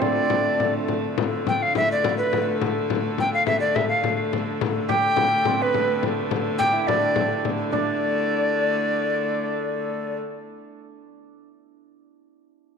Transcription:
Already playing: hurdy-gurdy D3 A3, hammered dulcimer C4 F4
0.01 hammered dulcimer D4, recorder D5, frame drum
0.16 frame drum
0.30 frame drum
0.60 frame drum
0.88 hurdy-gurdy D3 A3, frame drum
1.18 frame drum
1.47 recorder G5, frame drum
1.62 recorder F5
1.75 recorder E5, frame drum
1.92 recorder D5
2.04 frame drum
2.18 recorder B4
2.33 frame drum
2.61 frame drum
2.90 frame drum
3.18 recorder G5, frame drum
3.34 recorder F5
3.47 recorder E5, frame drum
3.60 recorder D5
3.75 recorder E5, frame drum
3.89 recorder F5
4.04 frame drum
4.32 hurdy-gurdy D3 A3, frame drum
4.61 frame drum
4.89 hammered dulcimer G4, recorder G5, frame drum
5.17 frame drum
5.45 hammered dulcimer C4, frame drum
5.60 hammered dulcimer B3, recorder B4
5.74 frame drum
6.03 frame drum
6.31 frame drum
6.59 hammered dulcimer G4, recorder G5, frame drum
6.72 hammered dulcimer E4
6.87 hammered dulcimer D4, recorder D5, frame drum
7.01 frame drum
7.16 frame drum
7.30 frame drum
7.45 frame drum
7.70 hurdy-gurdy D3 A3, hammered dulcimer D4, recorder D5, frame drum

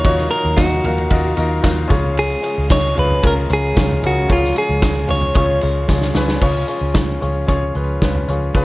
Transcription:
Already playing: string section A#2 D#3 F#3 F5, grand piano D#3 D#4 F4 F#4 A#4 C#5, clean electric guitar C#5
0.05 picked electric bass D#2, grand piano D#4 F4 F#4 C#5, kick, ride, tambourine
0.18 snare
0.30 grand piano D#4 F4 F#4 A#4, clean electric guitar A#4, ride, tambourine
0.45 picked electric bass D#2
0.57 picked electric bass D#2, grand piano D#4 F4 F#4 A#4, clean electric guitar F#4, kick, snare, ride, tambourine
0.84 picked electric bass D#2, grand piano D#4 F4 F#4 A#4, floor tom, ride, tambourine
0.98 floor tom, ride
1.10 picked electric bass D#2, grand piano D#4 F4 F#4 A#4, kick, ride, tambourine
1.36 picked electric bass D#2, grand piano D#4 F4 F#4 A#4, ride, tambourine
1.62 picked electric bass D#2, grand piano D#4 F4 F#4 A#4, kick, snare, ride, tambourine
1.88 picked electric bass C#2, grand piano C#3 C#4 F4 G#4 C#5, string section C#3 G#3, kick, floor tom, ride, tambourine
1.92 string section F3
2.18 clean electric guitar G#4, ride, tambourine
2.42 grand piano C#4 F4 G#4 C#5, ride, tambourine
2.58 picked electric bass C#2
2.69 picked electric bass C#2, grand piano C#4 F4 G#4 D#5, clean electric guitar C#5, kick, snare, ride, tambourine
2.95 picked electric bass C#2, grand piano C#4 F4 G#4 C#5, floor tom, ride
2.99 clean electric guitar B4
3.11 floor tom
3.23 picked electric bass C#2, grand piano C#4 F4 G#4 A#4, kick, ride, tambourine
3.27 clean electric guitar A#4
3.49 picked electric bass C#2, grand piano C#4 F4 G#4 C#5, ride, tambourine
3.54 clean electric guitar G#4
3.75 picked electric bass C#2, grand piano C#4 F4 G#4 C#5, kick, snare, ride, tambourine
3.91 floor tom
4.03 picked electric bass C#2, grand piano C#3 C#4 F4 G#4 A#4, floor tom, ride, tambourine
4.07 clean electric guitar F#4
4.28 picked electric bass C#2, grand piano C#4 F4 G#4 C#5, clean electric guitar F4, kick, ride, tambourine
4.43 snare
4.56 grand piano C#4 F4 G#4 C#5, clean electric guitar G#4, ride, tambourine
4.69 picked electric bass C#2
4.81 picked electric bass C#2, grand piano C#4 F4 G#4 C#5, kick, snare, ride, tambourine
4.96 ride
5.08 picked electric bass C#2, grand piano C#4 F4 G#4 C#5, clean electric guitar C#5, floor tom, ride, tambourine
5.21 floor tom
5.34 picked electric bass C#2, grand piano C#4 F4 G#4 C#5, kick, ride, tambourine
5.61 picked electric bass C#2, grand piano C#4 F4 G#4 C#5, ride, tambourine
5.88 picked electric bass C#2, grand piano C#4 F4 G#4 C#5, kick, snare, tambourine
6.01 snare
6.14 picked electric bass C#2, grand piano C#4 F4 G#4 B4, snare, tambourine
6.28 snare
6.41 picked electric bass C#2, grand piano C#3 C#4 F4 G#4 C#5, string section C#3 F3 G#3 F4, kick, crash
6.68 grand piano C#4 F4 G#4 C#5, closed hi-hat
6.81 picked electric bass C#2
6.94 picked electric bass C#2, grand piano C#4 F4 G#4 C#5, kick, snare, closed hi-hat
7.21 picked electric bass C#2, grand piano C#4 F4 G#4 C#5, closed hi-hat
7.47 picked electric bass C#2, grand piano C#4 F4 G#4 C#5, kick, closed hi-hat
7.74 picked electric bass C#2, grand piano C#4 F4 G#4 B4, closed hi-hat
8.02 picked electric bass C#2, grand piano C#4 F4 G#4 B4, kick, snare, closed hi-hat
8.15 floor tom
8.27 picked electric bass C#2, grand piano C#4 F4 G#4 C#5, closed hi-hat
8.54 picked electric bass C#2, grand piano C#3 C#4 F4 G#4 B4, string section D#4, kick, closed hi-hat

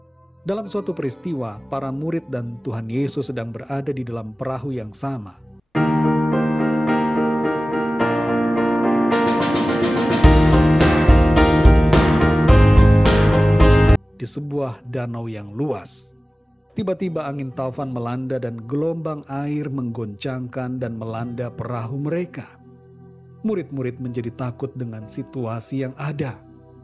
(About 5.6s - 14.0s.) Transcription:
5.75 grand piano D#2 D#3 A#3 D#4 G4 A#4
6.03 grand piano A#3 D#4 G4 A#4
6.32 grand piano A#3 D#4 G4 C5
6.59 grand piano A#3 D#4 G4 A#4
6.87 grand piano A#3 D#4 G4 A#4
7.16 grand piano A#3 D#4 G4 A#4
7.43 grand piano A#3 D#4 G4 A#4
7.72 grand piano A#3 D#4 G4 A#4
7.99 grand piano A#1 A#2 A#3 D4 F4 A#4, swell
8.28 grand piano A#3 D4 F4 A#4
8.56 grand piano A#3 D4 F4 A#4
8.83 grand piano A#3 D4 F4 G4 C6
9.11 grand piano A#3 D4 F4 A#4 A#5, snare
9.26 snare
9.38 grand piano A#3 D4 F4 A#4, snare
9.54 snare
9.67 grand piano A#3 D4 F4 A#4 F5, snare
9.82 snare
9.95 grand piano A#3 D4 F4 A#4, snare
10.10 snare
10.23 fingered electric bass D#2, grand piano D#3 D#4 F4 G4 A#4, kick, crash
10.51 fingered electric bass D#2, grand piano D#4 F4 G4 C5, closed hi-hat
10.79 fingered electric bass D#2, grand piano D#4 F4 G4 C5, snare, clap, closed hi-hat
11.08 fingered electric bass D#2, grand piano D#4 F4 G4 A#4, kick, closed hi-hat
11.36 fingered electric bass D#2, grand piano D#4 F4 G4 A#4, closed hi-hat
11.64 fingered electric bass D#2, grand piano D#4 F4 G4 A#4, kick, closed hi-hat
11.93 fingered electric bass D#2, grand piano D#4 F4 G4 A#4, snare, clap, closed hi-hat
12.20 fingered electric bass D#2, grand piano D#4 F4 G4 A#4, closed hi-hat
12.48 fingered electric bass G#1, grand piano G#2 C4 D#4 G#4 C5, kick, closed hi-hat
12.77 fingered electric bass G#1, grand piano C4 D#4 G#4 C5, kick, closed hi-hat
13.05 fingered electric bass G#1, grand piano C4 D#4 G#4 A#4, snare, clap, closed hi-hat
13.32 fingered electric bass G#1, grand piano C4 D#4 G#4 C5, closed hi-hat
13.60 fingered electric bass G#1, grand piano C4 D#4 G#4 C5, kick, closed hi-hat
13.87 fingered electric bass G#1, grand piano C4 D#4 G#4 D#5, kick, closed hi-hat

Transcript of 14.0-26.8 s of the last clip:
di sebuah danau yang luas. Tiba-tiba angin taufan melanda dan gelombang air menggoncangkan dan melanda perahu mereka. Murid-murid menjadi takut dengan situasi yang ada.